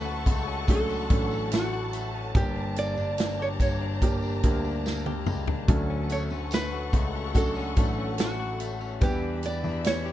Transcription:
Already playing: D2 D3 F#3 A3 C#4 D4 A4 B4 F#5 A5 C#6
0.05 F#4
0.26 C#2 A3, kick, closed hi-hat, tambourine
0.47 C#4
0.68 F#3 A3 C#4 D4 A4, kick, closed hi-hat, tambourine
0.89 C#4, tambourine
1.09 A1 F#3 A3 C#4 D4 A4, kick, closed hi-hat, tambourine
1.31 C#4, tambourine
1.52 A3 F#4, snare, closed hi-hat, tambourine
1.73 F#4
1.93 A3, closed hi-hat, tambourine
2.14 C#4
2.35 G1 G2 A#3 D4 G4 A#5, kick, closed hi-hat, tambourine
2.56 D4
2.76 A#3 D5, closed hi-hat, tambourine
2.97 G1 D4, tambourine
3.18 A#3, snare, closed hi-hat, tambourine
3.39 G4 C#5
3.60 G1 A#3 C#5, kick, closed hi-hat, tambourine
3.81 D4
4.01 G2 A#3 D4 G4, kick, closed hi-hat, tambourine
4.22 D4, tambourine
4.43 D2 A#3 D4 G4, kick, closed hi-hat, tambourine
4.64 D4, tambourine
4.86 A#3, snare, tambourine
5.06 G4, high tom
5.26 C#2 A#3, mid tom, tambourine
5.47 D4, floor tom
5.68 D2 D3 F#3 A3 C#4 D4 A4 F#5 C#6, kick, closed hi-hat, tambourine
5.90 C#4
6.10 A3 C#5, closed hi-hat, tambourine
6.30 D2 C#4, tambourine
6.51 A3 B4, snare, closed hi-hat, tambourine
6.73 F#4
6.93 C#2 A3, kick, closed hi-hat, tambourine
7.15 C#4
7.34 F#3 A3 C#4 D4 F#4 A4, kick, closed hi-hat, tambourine
7.55 C#4, tambourine
7.76 A1 F#3 A3 C#4 D4 A4, kick, closed hi-hat, tambourine
7.98 C#4
8.18 A3 F#4, snare, closed hi-hat, tambourine
8.40 F#4
8.60 A3, closed hi-hat, tambourine
8.81 C#4, tambourine
9.01 E2 E3 G3 B3 D4 E4 G4 B4 E5 B5, kick, closed hi-hat, tambourine
9.22 D4
9.43 B3 D5, closed hi-hat, tambourine
9.64 E2 D4, tambourine
9.84 B3 C#5, snare, closed hi-hat, tambourine
10.06 G4

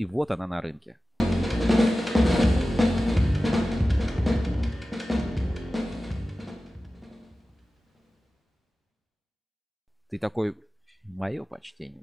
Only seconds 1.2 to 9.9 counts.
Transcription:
Already playing: F1
1.32 ride
1.42 snare
1.50 A#1, ride
1.60 snare
1.69 snare, open hi-hat
1.78 snare, open hi-hat
1.87 ride
1.97 snare
2.07 ride
2.15 C2, snare
2.24 F1, snare, open hi-hat
2.29 snare, open hi-hat
2.33 snare, open hi-hat
2.38 snare, open hi-hat
2.43 F1, kick, ride
2.61 ride
2.79 snare, open hi-hat
2.98 A#1, ride
3.07 snare
3.17 G1, kick, ride
3.35 ride
3.44 snare
3.53 F1, snare, ride
3.63 snare
3.71 snare, ride
3.81 kick
3.90 kick, ride
3.99 snare
4.08 ride
4.18 kick
4.26 snare, ride
4.36 kick
4.45 A#1, ride
4.54 kick
4.63 ride
4.72 ride
4.82 ride
4.92 snare
5.00 ride
5.10 C2, snare
5.18 F1, snare, ride
5.37 F1, kick, ride
5.56 ride
5.74 snare, open hi-hat
5.92 A#1, ride
6.02 snare
6.10 G1, kick, ride
6.29 ride
6.39 snare
6.47 F1, snare, ride
6.57 snare
6.65 snare, ride
6.75 kick
6.85 kick, ride
6.94 snare
7.02 snare, open hi-hat
7.11 snare, open hi-hat
7.21 snare, open hi-hat
7.31 kick
7.40 A#1, ride
7.49 kick
7.58 ride
7.68 ride
7.76 D#1, ride
7.86 snare
7.95 snare, open hi-hat
8.04 snare, open hi-hat
8.13 C2, snare, open hi-hat
8.23 snare, open hi-hat

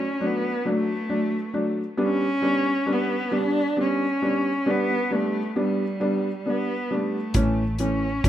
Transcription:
Already playing: C#4
0.20 F#3 A3 D4
0.26 B3
0.65 F#3 A3 D4
0.71 A3
1.09 F#3 A3 D4
1.54 F#3 A3 D4
1.97 G3 B3 D4
2.03 C#4
2.42 G3 B3 D4
2.86 G3 B3 D4
2.93 B3
3.31 G3 B3 D4
3.38 D4
3.77 G3 B3 C#4 D4
4.22 G3 B3 D4
4.66 G3 B3 D4
4.70 B3
5.11 G3 A3 B3 D4
5.56 G3 B3 D4
5.60 G3
6.00 G3 B3 D4
6.46 G3 B3 D4
6.91 G3 A3 B3 D4
7.34 A1 E3 A3 C#4, kick, closed hi-hat
7.79 E3 A3 C#4, closed hi-hat
8.24 A1 E3 A3 C#4, kick, closed hi-hat

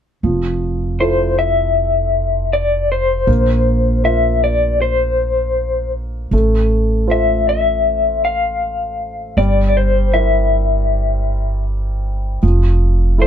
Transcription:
0.23 F1 F3
1.00 E4 F4 A4 C5
1.39 E5
2.53 D5
2.92 C5
3.27 A#1 A#3
4.04 F4 A#4 C5 E5
4.44 D5
4.82 C5
6.31 A1 A3
7.07 F4 A4 C5 E5
7.49 E5
8.25 F5
9.37 G1 G3 D5
9.68 D5
9.77 C5
10.13 E4 A#4 C5 E5
12.42 F1 F3
13.18 E4 F4 A4 C5

